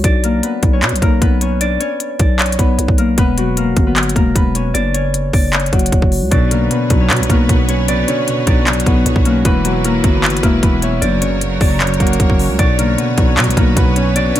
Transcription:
Already playing: C#4 F#4 C#5
0.04 B1 D4 D5, kick, closed hi-hat
0.24 A#3 A#4, closed hi-hat
0.43 B3 B4, closed hi-hat
0.63 B1, kick, closed hi-hat
0.73 C#4 C#5
0.82 B2, clap, closed hi-hat
0.89 B1, closed hi-hat
0.96 closed hi-hat
1.02 B1 A#3 A#4, kick, closed hi-hat
1.22 B1 B3 B4, kick, closed hi-hat
1.41 C#4 C#5, closed hi-hat
1.61 D4 D5, closed hi-hat
1.80 C#4 C#5, closed hi-hat
2.00 closed hi-hat
2.19 B1 D4 D5, kick, closed hi-hat
2.39 C#4 C#5, clap, closed hi-hat
2.46 closed hi-hat
2.52 closed hi-hat
2.59 B1 B3 B4, kick, closed hi-hat
2.79 B1, closed hi-hat
2.88 B1, kick
2.98 A#3 A#4, closed hi-hat
3.18 E1 B3 B4, kick, closed hi-hat
3.38 F#3 F#4, closed hi-hat
3.57 A#3 A#4, closed hi-hat
3.77 G1, kick, closed hi-hat
3.87 B3 B4
3.96 clap, closed hi-hat
4.03 closed hi-hat
4.09 closed hi-hat
4.16 E1 A#3 A#4, kick, closed hi-hat
4.35 E1 B3 B4, kick, closed hi-hat
4.55 C#4 C#5, closed hi-hat
4.74 F#1 D4 D5, closed hi-hat
4.94 C#4 C#5, closed hi-hat
5.14 closed hi-hat
5.33 F#1 D4 D5, kick, open hi-hat
5.53 C#4 C#5, clap, closed hi-hat
5.60 closed hi-hat
5.66 closed hi-hat
5.73 F#1 F#3 F#4, kick, closed hi-hat
5.79 closed hi-hat
5.86 closed hi-hat
5.92 F#1, kick, closed hi-hat
6.02 F#1, kick
6.12 open hi-hat
6.22 C#2
6.31 B1 B2 B3 D4 F#4 B4 C#5 D5, kick, closed hi-hat
6.51 D3 A#3 A#4, closed hi-hat
6.71 B2 B3 B4, closed hi-hat
6.90 B1 F#3, kick, closed hi-hat
7.01 C#4 C#5
7.10 B2, clap, closed hi-hat
7.16 B1, closed hi-hat
7.23 closed hi-hat
7.30 B1 A#3 B3 A#4, kick, closed hi-hat
7.49 B1 B2 B3 B4, kick, closed hi-hat
7.68 C#4 C#5, closed hi-hat
7.88 B2 D4 D5, closed hi-hat
8.08 D3 C#4 C#5, closed hi-hat
8.28 B2, closed hi-hat
8.47 B1 F#3 D4 D5, kick, closed hi-hat
8.67 B2 C#4 C#5, clap, closed hi-hat
8.73 closed hi-hat
8.80 closed hi-hat
8.86 B1 B3 B4, kick, closed hi-hat
9.05 B1 B2, closed hi-hat
9.16 B1, kick
9.25 A#3 C#4 A#4, closed hi-hat
9.45 E1 E3 B3 E4 B4, kick, closed hi-hat
9.65 F#3 F#4, closed hi-hat
9.84 E3 A#3 A#4, closed hi-hat
10.04 G1 B3, kick, closed hi-hat
10.14 B3 B4
10.24 E3, clap, closed hi-hat
10.30 closed hi-hat
10.37 closed hi-hat
10.43 E1 A#3 E4 A#4, kick, closed hi-hat
10.63 E1 E3 B3 B4, kick, closed hi-hat
10.82 C#4 C#5 E5, closed hi-hat
11.01 F#1 F#2 F#3 D4 F#4 A#4 C#5 D5, closed hi-hat
11.22 C#3 C#4 C#5, closed hi-hat
11.41 F#2, closed hi-hat
11.61 F#1 F#3 D4 D5, kick, open hi-hat
11.80 F#2 C#4 C#5, clap, closed hi-hat
11.87 closed hi-hat
11.94 closed hi-hat
12.00 F#1 F#3 A#3 F#4, kick, closed hi-hat
12.07 closed hi-hat
12.13 closed hi-hat
12.20 F#1 F#2, kick, closed hi-hat
12.30 F#1, kick
12.39 C#4, open hi-hat
12.49 C#2
12.59 B1 B2 B3 D4 F#4 B4 D5, kick, closed hi-hat
12.78 D3 A#3 A#4, closed hi-hat
12.98 B2 B3 B4, closed hi-hat
13.18 B1 F#3, kick, closed hi-hat
13.28 C#4 C#5
13.37 B2, clap, closed hi-hat
13.44 B1, closed hi-hat
13.50 closed hi-hat
13.57 B1 A#3 B3 A#4, kick, closed hi-hat
13.77 B1 B2 B3 B4, kick, closed hi-hat
13.96 C#4 C#5, closed hi-hat
14.16 B2 D4 D5, closed hi-hat
14.35 D3 C#5, closed hi-hat

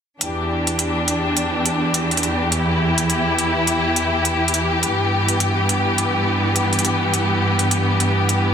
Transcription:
0.21 E2 E3 D4 G4, closed hi-hat
0.67 closed hi-hat
0.79 closed hi-hat
1.08 closed hi-hat
1.37 closed hi-hat
1.66 closed hi-hat
1.94 closed hi-hat
2.11 closed hi-hat
2.17 closed hi-hat
2.23 closed hi-hat
2.52 E4, closed hi-hat
2.98 closed hi-hat
3.10 closed hi-hat
3.38 closed hi-hat
3.67 closed hi-hat
3.96 closed hi-hat
4.25 closed hi-hat
4.48 closed hi-hat
4.54 closed hi-hat
4.82 G2 B3, closed hi-hat
5.28 closed hi-hat
5.40 closed hi-hat
5.69 closed hi-hat
5.98 closed hi-hat
6.56 closed hi-hat
6.73 closed hi-hat
6.79 closed hi-hat
6.85 closed hi-hat
7.14 closed hi-hat
7.59 closed hi-hat
7.71 closed hi-hat
8.00 closed hi-hat
8.29 closed hi-hat

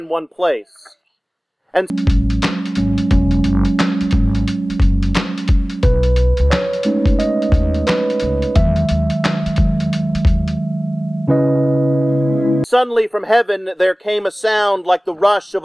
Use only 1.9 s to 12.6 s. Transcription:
Already playing: F#3 G#3 C#4
1.98 closed hi-hat
2.07 A1, kick, closed hi-hat
2.30 closed hi-hat
2.42 snare, clap, closed hi-hat
2.66 closed hi-hat
2.75 G#1 F#3 G#3 C#4, closed hi-hat
2.98 closed hi-hat
3.11 E1 F#3 G#3 C#4, kick, closed hi-hat
3.31 closed hi-hat
3.44 F#1, closed hi-hat
3.65 closed hi-hat
3.79 snare, clap, closed hi-hat
4.01 muted upright bass stroke, closed hi-hat
4.11 G#1, kick, closed hi-hat
4.35 closed hi-hat
4.48 closed hi-hat
4.69 muted upright bass stroke, closed hi-hat
4.80 F#1, kick, closed hi-hat
5.03 closed hi-hat
5.15 snare, clap, closed hi-hat
5.38 closed hi-hat
5.48 kick, closed hi-hat
5.70 closed hi-hat
5.83 B1 B4, kick, closed hi-hat
6.03 closed hi-hat
6.16 closed hi-hat
6.37 C#2, closed hi-hat
6.50 C#5, snare, clap, closed hi-hat
6.73 closed hi-hat
6.83 G#3 A3 C#4 D#4, closed hi-hat
7.06 kick, closed hi-hat
7.19 D#5, closed hi-hat
7.42 closed hi-hat
7.52 D#2, kick, closed hi-hat
7.74 closed hi-hat
7.87 B4, snare, clap, closed hi-hat
8.10 closed hi-hat
8.20 C#2, closed hi-hat
8.42 closed hi-hat
8.55 E2 D#3 F#3 G#3 E5, kick, closed hi-hat
8.76 closed hi-hat
8.89 D#2, closed hi-hat
9.10 closed hi-hat
9.25 snare, clap, closed hi-hat
9.46 muted upright bass stroke, closed hi-hat
9.56 E2 D#3 F#3 G#3, kick, closed hi-hat
9.80 closed hi-hat
9.93 closed hi-hat
10.15 muted upright bass stroke, closed hi-hat
10.25 D#2, kick, closed hi-hat
10.48 closed hi-hat
11.28 C#3 G#3 B3 C#4 E4 B4 D#5

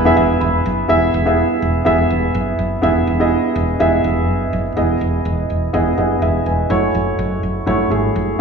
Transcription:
Already playing: E1 B3 E4 G#4 B4 E5
0.05 B3 E4 G#4 E5
0.17 E1 E5
0.40 E1 B5
0.66 F#1
0.88 E1 B3 E4 G#4 E5
1.14 E1
1.26 B3 E4 G#4 E5
1.62 E1
1.85 E1 B3 E4 G#4 E5
2.10 E1
2.35 F#1
2.59 F#1
2.82 E1 B3 E4 G#4 E5
3.07 E1
3.20 B3 E4 G#4 D#5
3.55 E1
3.80 E1 B3 E4 G#4 E5
4.04 E1
4.28 F#1
4.53 F#1
4.76 E1 B3 E4 G#4 D#5
5.01 E1
5.25 E1
5.50 E1
5.73 E1 B3 E4 G#4 D#5
5.97 F#1 B3 E4 G#4 D#5
6.22 E1 G#4 E5
6.46 E1 B4 G#5
6.69 F#1 A3 E4 F#4 C#5
6.95 F#1
7.19 F#1
7.43 F#1
7.66 F#1 A3 E4 F#4 C#5
7.90 G#1 A3 E4 F#4 G#4
8.16 F#1

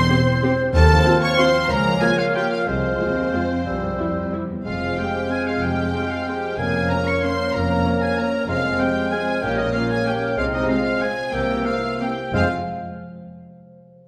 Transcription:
Already playing: E3 C4 G4 C5 C6 G6
0.10 C4 G4 C5
0.27 G4
0.43 C4 G4 C5
0.59 G4
0.73 D#2 D#3 C4 A4 C5 A5 F6
0.89 F3
1.03 C4 F4
1.21 C5 C#5 C#6
1.38 C4 F4 C5 C6
1.69 C#2 C#3 A#3 A#4 C#5 A#5
1.85 F3
2.00 A#3 F4 G#4 G#5
2.18 F4 F5
2.34 A#3 F4 G4 G5
2.51 F4 A#4 F5
2.66 C2 C3 G#3 C4 C5 F6
2.83 F3
2.99 D#2 G#3 F4
3.18 G#4
3.34 F2 G#3 F4
3.51 G#4
3.66 C2 G2 C3 G3 E6
3.83 G3
3.98 F2 G3 E4
4.17 C5
4.33 G3 E4 G4
4.50 E2 C5
4.64 F1 F2 G#3 C4 F4 C5 F5 F6
4.83 G#3
4.98 G#3 C4 F4 G4 G5
5.15 C5
5.30 G#3 C4 G#4 G#5
5.47 F4 C5 F5
5.62 F1 F2 G4 G5
5.77 G#3
5.93 G#3 C4 F4
6.09 F4 C5 F5
6.25 G#3 C4 G4 G#4 G5
6.43 C5
6.57 F1 F2 A#3 C#4 G#4 C#5 G#5 F6
6.74 A#3
6.89 A#3 C#4 F4 A#4 A#5
7.06 C#5 C#6
7.23 A#3 C#4 C5 C6
7.40 C#5
7.53 F1 F2 A#4 A#5
7.69 A#3
7.85 A#3 C#4 F4
8.01 G#4 C#5 G#5
8.17 A#3 C#4 A#4 A#5
8.33 C#5
8.47 F1 F2 G#3 C4 F4 C5 F5 F6
8.64 G#3
8.79 G#3 C4 F4 G4 G5
8.96 C5
9.11 G#3 C4 G#4 G#5
9.27 C5
9.42 A#1 A#2 A#3 C#4 G4 C#5 G5
9.56 A#3 D#4 D#5
9.72 A#3 C#4 F4 F5
9.89 G#4 C#5 G#5
10.05 A#3 C#4 G4 G5
10.23 C#5
10.36 C2 C3 G#3 C4 F4 C5 F5 F6
10.52 G#3 D#4 D#5
10.68 G#3 C4 F4 F5
10.85 C5
11.01 G#3 C4 G#4 G#5
11.17 C5
11.32 C2 C3 E3 A#3 G4 G5 E6
11.48 A#3
11.65 A#3 C4 E4 F4 F5
11.99 A#3 C4 G4 A#4 G5
12.17 C5
12.30 F1 F2 F3 G#3 C4 F4 C5
12.34 F2 C4 F4 C5 F5 F6

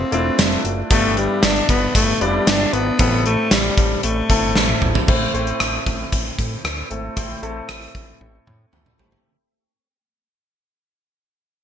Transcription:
Already playing: A3 C4 D4 E4 F4 B4 D5
0.12 E1 A3 C4 D4 E4 F4 D5, closed hi-hat
0.38 F1, snare, closed hi-hat, tambourine
0.65 F#1, closed hi-hat
0.90 G1 G2 A3 B3 D4 E4 G4 D5, kick, closed hi-hat
1.17 G3, closed hi-hat
1.43 G1 D4, snare, closed hi-hat, tambourine
1.56 closed hi-hat
1.69 G1 B3, kick, closed hi-hat
1.95 G1 A3, kick, closed hi-hat
2.20 F1 G3 B3 D4 E4 F4 D5, closed hi-hat
2.28 G4
2.47 G1 D4, snare, closed hi-hat, tambourine
2.73 G#1 B3, closed hi-hat
2.99 A1 A2 B3 C4 E4 A4, kick, closed hi-hat
3.26 A3, closed hi-hat
3.51 A1 G3, snare, closed hi-hat, tambourine
3.77 A1, kick, closed hi-hat
4.03 A1 A3, closed hi-hat
4.29 G1 C4 E4 A4, kick, closed hi-hat
4.56 A1, snare
4.69 high tom
4.82 G#1, mid tom
4.95 floor tom
5.08 A1 A2 A3 C4 E4 C5, kick, crash
5.34 A1 A3 C4 E4 C5, closed hi-hat
5.47 closed hi-hat
5.60 A1, cross-stick, closed hi-hat
5.86 A1, kick, closed hi-hat
6.12 A1, kick, closed hi-hat
6.39 A2, kick, closed hi-hat
6.65 D2, cross-stick, closed hi-hat
6.90 G#1 A3 C4 E4 A4, closed hi-hat
7.16 A1 A2 A3 C4 E4 C5, kick, closed hi-hat
7.42 A1 A3 C4 E4 A4, closed hi-hat
7.69 A1, cross-stick, closed hi-hat
7.82 closed hi-hat
7.95 A1, kick, closed hi-hat
8.21 A1, high tom
8.47 A2, mid tom
8.73 D2, mid tom
8.86 mid tom
8.99 G#1 A3 C4 E4 G4, floor tom
9.12 floor tom

